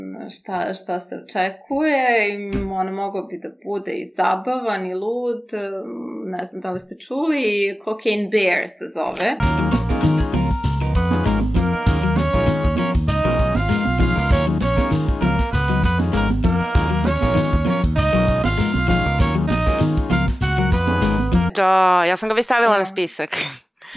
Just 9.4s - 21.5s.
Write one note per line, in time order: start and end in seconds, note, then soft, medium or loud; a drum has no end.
9.40 9.69 D#2 loud
9.40 9.59 F#3 medium
9.40 10.00 A#3 medium
9.40 9.59 C#4 medium
9.40 9.58 F4 medium
9.40 9.99 A#4 loud
9.40 9.58 A#4 medium
9.40 kick loud
9.40 ride bell medium
9.40 shekere medium
9.59 9.69 D#3 medium
9.59 9.76 F#3 medium
9.59 9.70 G#3 medium
9.59 9.69 C#4 medium
9.59 9.70 F4 medium
9.59 muted clean electric guitar stroke soft
9.71 9.87 A#1 medium
9.71 9.80 C#5 loud
9.71 muted clean electric guitar stroke soft
9.71 snare medium
9.71 ride bell soft
9.71 high conga loud
9.71 low conga medium
9.71 shekere soft
9.89 10.34 D#3 medium
9.89 10.07 F#3 medium
9.89 10.34 G#3 medium
9.89 10.07 C#4 medium
9.89 10.35 C#4 medium
9.89 10.06 F4 medium
9.89 10.34 F4 loud
9.89 10.06 A#4 medium
9.89 kick medium
9.89 ride bell medium
9.89 high conga medium
10.01 10.20 D#3 medium
10.01 10.18 D#3 medium
10.01 10.19 A#4 loud
10.01 ride bell medium
10.01 high conga medium
10.01 low conga medium
10.01 shekere medium
10.18 10.23 G#4 medium
10.18 muted clean electric guitar stroke medium
10.18 kick medium
10.33 10.48 C#2 medium
10.33 10.51 F3 medium
10.33 10.50 F#3 medium
10.33 10.50 C#4 medium
10.33 10.50 F4 medium
10.33 10.78 A#4 medium
10.33 10.50 A#4 medium
10.33 open hi-hat medium
10.33 high conga medium
10.33 low conga medium
10.33 shekere soft
10.51 muted clean electric guitar stroke medium
10.51 kick medium
10.64 10.95 C#2 loud
10.64 muted clean electric guitar stroke soft
10.64 snare soft
10.64 ride bell medium
10.64 shekere medium
10.81 10.93 F3 medium
10.81 10.94 B3 medium
10.81 10.94 D#4 medium
10.81 10.94 A#4 medium
10.81 muted clean electric guitar stroke medium
10.95 11.21 F2 loud
10.95 11.24 B3 medium
10.95 11.23 B4 medium
10.95 kick medium
10.95 ride bell medium
10.95 shekere soft
11.11 11.40 D#3 medium
11.11 11.40 G#3 medium
11.11 11.40 C#4 medium
11.11 11.40 F4 medium
11.11 snare soft
11.11 high conga medium
11.25 11.52 G#1 medium
11.25 11.42 F3 medium
11.25 11.43 G#3 medium
11.25 11.39 A#3 medium
11.25 11.41 B3 medium
11.25 11.41 D#4 medium
11.25 11.39 A#4 medium
11.25 11.40 A#4 medium
11.25 snare soft
11.25 ride bell medium
11.25 shekere medium
11.41 muted clean electric guitar stroke soft
11.41 high conga medium
11.54 11.71 F2 loud
11.54 11.74 F3 medium
11.54 12.20 A#3 medium
11.54 12.18 A#4 loud
11.54 muted clean electric guitar stroke soft
11.54 kick medium
11.54 snare soft
11.54 ride bell medium
11.54 low conga loud
11.54 shekere soft
11.73 11.86 B3 soft
11.73 11.86 D#4 soft
11.73 11.86 A#4 soft
11.73 muted fingered electric bass stroke soft
11.86 12.27 D#2 loud
11.86 11.99 D#3 medium
11.86 12.03 F#3 medium
11.86 11.99 G#3 medium
11.86 12.03 C#4 medium
11.86 11.99 C#4 medium
11.86 11.99 F4 medium
11.86 12.02 A#4 medium
11.86 muted clean electric guitar stroke medium
11.86 kick loud
11.86 ride bell medium
11.86 shekere medium
12.03 12.21 F#3 medium
12.16 12.23 C#4 medium
12.16 12.78 C#4 medium
12.16 12.24 G#4 medium
12.16 12.76 C#5 loud
12.16 muted clean electric guitar stroke soft
12.16 snare medium
12.16 ride bell medium
12.16 high conga loud
12.16 low conga medium
12.16 shekere soft
12.33 12.46 A#1 medium
12.33 12.68 D#3 medium
12.33 12.51 F#3 medium
12.33 12.68 G#3 medium
12.33 12.51 C#4 medium
12.33 12.68 C#4 medium
12.33 12.51 F4 medium
12.33 12.68 F4 loud
12.33 12.51 A#4 medium
12.33 kick medium
12.47 12.65 D#3 loud
12.47 ride bell medium
12.47 high conga medium
12.47 shekere medium
12.63 12.76 D#2 medium
12.63 muted clean electric guitar stroke soft
12.63 kick medium
12.76 12.95 F3 medium
12.76 12.95 F#3 medium
12.76 12.92 C#4 medium
12.76 12.94 C#4 medium
12.76 12.94 F4 medium
12.76 12.93 A#4 medium
12.76 12.91 C#5 loud
12.76 open hi-hat medium
12.76 high conga medium
12.76 low conga medium
12.76 shekere soft
12.95 13.07 D#2 medium
12.95 muted clean electric guitar stroke soft
12.95 kick medium
12.95 ride bell medium
13.08 13.22 C#2 loud
13.08 13.59 D#4 medium
13.08 13.57 D#5 loud
13.08 muted clean electric guitar stroke soft
13.08 ride bell medium
13.08 shekere medium
13.24 13.51 B1 medium
13.24 13.54 D#3 medium
13.24 13.38 F3 medium
13.24 13.42 F#3 medium
13.24 13.54 G#3 medium
13.24 13.38 B3 medium
13.24 13.54 C#4 medium
13.24 13.38 D#4 medium
13.24 13.54 F4 medium
13.24 13.38 A#4 medium
13.39 muted clean electric guitar stroke soft
13.39 kick medium
13.39 ride bell soft
13.39 shekere soft
13.55 13.67 G#1 loud
13.55 14.01 F4 medium
13.55 13.99 F5 loud
13.55 snare soft
13.55 ride bell soft
13.55 high conga medium
13.69 13.86 F3 medium
13.69 13.87 G#3 medium
13.69 13.85 B3 medium
13.69 13.85 D#4 medium
13.69 13.84 A#4 medium
13.69 muted fingered electric bass stroke soft
13.69 snare soft
13.69 ride bell medium
13.69 shekere medium
13.85 14.13 B1 medium
13.85 muted clean electric guitar stroke soft
13.85 high conga medium
13.99 14.19 D#3 medium
13.99 14.17 F3 medium
13.99 14.19 G#3 medium
13.99 14.19 C#4 medium
13.99 14.19 F4 medium
13.99 14.29 F4 loud
13.99 14.28 F5 loud
13.99 muted clean electric guitar stroke soft
13.99 kick medium
13.99 open hi-hat medium
13.99 high conga medium
13.99 low conga loud
13.99 shekere soft
14.16 14.29 C#2 loud
14.16 14.29 B3 soft
14.16 14.30 D#4 soft
14.16 14.30 A#4 medium
14.16 snare soft
14.30 14.57 D#2 loud
14.30 14.47 F#3 medium
14.30 14.46 C#4 medium
14.30 14.45 C#4 loud
14.30 14.46 F4 medium
14.30 14.46 A#4 medium
14.30 14.46 C#5 loud
14.30 kick loud
14.30 snare soft
14.30 ride bell medium
14.30 shekere medium
14.47 14.58 D#3 medium
14.47 14.65 F#3 medium
14.47 14.58 G#3 medium
14.47 14.58 C#4 medium
14.47 14.58 F4 medium
14.47 muted clean electric guitar stroke soft
14.60 14.76 A#1 medium
14.60 14.95 C#4 medium
14.60 14.94 C#5 loud
14.60 muted clean electric guitar stroke soft
14.60 snare medium
14.60 ride bell soft
14.60 high conga medium
14.60 shekere soft
14.76 15.22 D#3 medium
14.76 14.95 F#3 medium
14.76 15.22 G#3 medium
14.76 14.95 C#4 medium
14.76 15.22 C#4 medium
14.76 14.94 F4 medium
14.76 15.22 F4 medium
14.76 14.94 A#4 medium
14.76 muted fingered electric bass stroke soft
14.76 kick medium
14.76 snare soft
14.76 ride bell soft
14.76 high conga medium
14.91 15.09 D#3 medium
14.91 15.06 D#3 loud
14.91 ride bell medium
14.91 shekere medium
15.07 muted clean electric guitar stroke soft
15.07 muted fingered electric bass stroke soft
15.07 kick medium
15.21 15.36 C#2 medium
15.21 15.40 F3 medium
15.21 15.38 F#3 medium
15.21 15.51 A#3 medium
15.21 15.36 C#4 medium
15.21 15.36 F4 medium
15.21 15.50 A#4 loud
15.21 15.36 A#4 medium
15.21 open hi-hat medium
15.21 high conga medium
15.21 low conga medium
15.21 shekere soft
15.37 muted clean electric guitar stroke soft
15.37 kick medium
15.37 snare soft
15.51 15.83 C#2 medium
15.51 15.82 B3 medium
15.51 15.81 B4 loud
15.51 muted clean electric guitar stroke soft
15.51 snare soft
15.51 ride bell medium
15.51 shekere medium
15.68 15.81 F3 medium
15.68 15.87 F#3 medium
15.68 15.81 B3 medium
15.68 15.81 D#4 medium
15.82 16.10 F2 medium
15.82 15.98 B3 medium
15.82 15.98 B4 loud
15.82 muted clean electric guitar stroke soft
15.82 kick medium
15.82 snare soft
15.82 ride bell medium
15.82 shekere soft
15.98 16.27 D#3 medium
15.98 16.28 G#3 medium
15.98 16.28 C#4 medium
15.98 16.28 F4 medium
15.98 snare soft
15.98 high conga medium
16.12 16.40 G#1 medium
16.12 16.30 F3 medium
16.12 16.31 G#3 medium
16.12 16.28 A#3 medium
16.12 16.29 B3 medium
16.12 16.30 D#4 medium
16.12 16.28 A#4 medium
16.12 ride bell soft
16.12 shekere medium
16.17 16.30 A#4 loud
16.30 muted clean electric guitar stroke soft
16.30 high conga loud
16.44 16.59 F2 medium
16.44 16.61 F3 medium
16.44 17.07 A#3 loud
16.44 17.08 A#4 loud
16.44 muted clean electric guitar stroke soft
16.44 kick medium
16.44 ride bell soft
16.44 low conga loud
16.44 shekere soft
16.60 16.74 B3 soft
16.60 16.74 D#4 soft
16.60 16.74 A#4 medium
16.60 muted fingered electric bass stroke soft
16.74 17.16 D#2 loud
16.74 16.87 D#3 medium
16.74 16.91 F#3 medium
16.74 16.87 G#3 medium
16.74 16.87 C#4 medium
16.74 16.91 C#4 medium
16.74 16.87 F4 loud
16.74 16.91 F4 medium
16.74 16.91 A#4 medium
16.74 kick loud
16.74 ride bell medium
16.74 shekere medium
16.90 17.08 F#3 medium
16.90 muted clean electric guitar stroke soft
17.04 17.11 C#4 medium
17.04 17.67 C#4 loud
17.04 17.11 F4 medium
17.04 17.67 C#5 loud
17.04 muted clean electric guitar stroke soft
17.04 snare medium
17.04 ride bell medium
17.04 high conga medium
17.04 low conga medium
17.04 shekere soft
17.21 17.34 A#1 medium
17.21 17.56 D#3 medium
17.21 17.40 F#3 medium
17.21 17.56 G#3 medium
17.21 17.56 C#4 medium
17.21 17.40 C#4 medium
17.21 17.56 F4 medium
17.21 17.39 F4 medium
17.21 17.39 A#4 medium
17.21 kick medium
17.21 snare soft
17.21 high conga medium
17.35 17.53 D#3 medium
17.35 snare soft
17.35 ride bell medium
17.35 high conga medium
17.35 low conga medium
17.35 shekere medium
17.53 17.65 D#2 medium
17.53 muted clean electric guitar stroke soft
17.53 kick medium
17.65 17.83 F3 medium
17.65 17.83 F#3 medium
17.65 17.82 C#4 medium
17.65 17.81 C#4 medium
17.65 17.82 F4 medium
17.65 17.81 A#4 medium
17.65 open hi-hat medium
17.65 high conga loud
17.65 low conga loud
17.65 shekere soft
17.69 17.83 C#5 medium
17.83 17.95 D#2 medium
17.83 muted clean electric guitar stroke soft
17.83 kick medium
17.83 ride bell medium
17.96 18.11 C#2 medium
17.96 18.40 D#4 loud
17.96 18.42 D#5 loud
17.96 muted clean electric guitar stroke soft
17.96 ride bell medium
17.96 shekere loud
18.13 18.40 B1 medium
18.13 18.42 D#3 medium
18.13 18.26 F3 medium
18.13 18.31 F#3 medium
18.13 18.42 G#3 medium
18.13 18.26 B3 medium
18.13 18.42 C#4 medium
18.13 18.26 D#4 medium
18.13 18.42 F4 medium
18.13 18.26 A#4 medium
18.27 muted clean electric guitar stroke soft
18.27 kick medium
18.27 ride bell medium
18.27 shekere soft
18.44 18.56 G#1 loud
18.44 18.85 F4 medium
18.44 18.86 F5 loud
18.44 snare soft
18.44 ride bell medium
18.44 high conga loud
18.58 18.75 F3 medium
18.58 18.75 G#3 medium
18.58 18.73 B3 soft
18.58 18.73 D#4 medium
18.58 18.72 A#4 medium
18.58 snare soft
18.58 ride bell medium
18.58 shekere medium
18.73 19.01 B1 medium
18.73 muted clean electric guitar stroke soft
18.73 high conga medium
18.87 19.07 D#3 medium
18.87 19.06 F3 medium
18.87 19.07 G#3 medium
18.87 19.07 C#4 medium
18.87 19.07 F4 loud
18.87 19.17 F4 loud
18.87 19.17 F5 loud
18.87 muted clean electric guitar stroke soft
18.87 kick medium
18.87 snare soft
18.87 open hi-hat medium
18.87 low conga loud
18.87 shekere soft
19.05 19.17 C#2 loud
19.05 19.18 B3 soft
19.05 19.18 D#4 soft
19.05 19.18 A#4 medium
19.18 19.46 D#2 loud
19.18 19.35 F#3 medium
19.18 19.36 C#4 medium
19.18 19.33 C#4 medium
19.18 19.35 F4 medium
19.18 19.35 A#4 loud
19.18 19.35 C#5 loud
19.18 kick loud
19.18 ride bell medium
19.18 shekere medium
19.35 19.46 D#3 medium
19.35 19.53 F#3 medium
19.35 19.46 G#3 medium
19.35 19.46 C#4 medium
19.35 19.46 F4 medium
19.35 muted clean electric guitar stroke soft
19.48 19.64 A#1 medium
19.48 19.81 D#4 loud
19.48 19.82 D#5 loud
19.48 muted clean electric guitar stroke soft
19.48 snare medium
19.48 ride bell soft
19.48 high conga medium
19.48 low conga medium
19.48 shekere soft
19.66 20.11 D#3 medium
19.66 19.84 F#3 medium
19.66 20.11 G#3 medium
19.66 20.11 C#4 medium
19.66 19.84 C#4 medium
19.66 19.84 F4 medium
19.66 20.11 F4 medium
19.66 19.83 A#4 medium
19.66 muted fingered electric bass stroke soft
19.66 kick medium
19.66 snare soft
19.66 ride bell soft
19.80 19.97 D#3 medium
19.80 19.95 D#3 loud
19.80 ride bell medium
19.80 high conga medium
19.80 shekere medium
19.97 muted clean electric guitar stroke soft
19.97 kick medium
20.10 20.25 C#2 medium
20.10 20.28 F3 medium
20.10 20.27 F#3 medium
20.10 20.24 F4 medium
20.10 20.28 F4 medium
20.10 20.27 A#4 medium
20.10 20.26 F5 loud
20.10 snare soft
20.10 open hi-hat medium
20.10 high conga medium
20.10 low conga medium
20.10 shekere soft
20.28 muted clean electric guitar stroke soft
20.28 kick medium
20.28 snare soft
20.41 20.72 C#2 loud
20.41 20.70 F#4 loud
20.41 20.70 F#5 loud
20.41 muted clean electric guitar stroke soft
20.41 ride bell medium
20.41 shekere medium
20.58 20.72 F3 medium
20.58 20.75 F#3 medium
20.58 20.72 A#4 medium
20.58 muted clean electric guitar stroke medium
20.71 20.98 F2 loud
20.71 21.29 B3 medium
20.71 21.29 B4 loud
20.71 muted clean electric guitar stroke soft
20.71 kick medium
20.71 snare soft
20.71 ride bell medium
20.71 shekere soft
20.87 21.17 D#3 medium
20.87 21.17 G#3 medium
20.87 21.17 C#4 medium
20.87 21.17 F4 medium
20.87 high conga medium
21.02 21.29 G#1 medium
21.02 21.19 F3 medium
21.02 21.19 G#3 medium
21.02 21.19 B3 medium
21.02 21.18 D#4 medium
21.02 21.18 A#4 medium
21.02 snare soft
21.02 ride bell soft
21.02 shekere loud
21.19 muted clean electric guitar stroke medium
21.19 high conga medium
21.32 21.47 F2 loud
21.32 21.50 F3 medium
21.32 21.47 A#3 medium
21.32 21.48 A#4 loud
21.32 muted clean electric guitar stroke soft
21.32 kick medium
21.32 ride bell soft
21.32 low conga loud
21.32 shekere soft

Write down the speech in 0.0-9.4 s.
šta, šta se očekuje i ono mogo bi da bude i zabavan i lud, ne znam da li ste čuli, Cocaine Bear se zove.